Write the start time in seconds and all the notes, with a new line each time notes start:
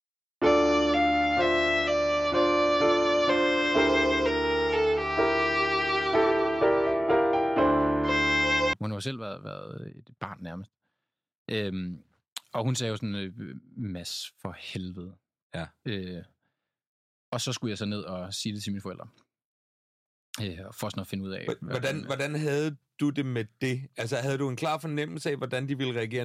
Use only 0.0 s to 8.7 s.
0.42 D2 D3 D4 F4 A4 D5
0.93 F5
1.37 D4 F4 C5 E5
1.87 D5
2.32 D4 F4 C5 D5
2.80 D4 F4 A4
3.27 D4 F4 C5
3.75 D2 D3 E4 G4 A#4
4.25 A#4
4.73 A4
4.97 G4
5.17 E4 G4 A#4
6.13 E4 G4 A4
6.61 E4 G4 A#4 D5
6.86 E5
7.08 E4 G4 A#4 F5
7.33 G5
7.56 D2 D3 D4 E4 C5
8.06 C5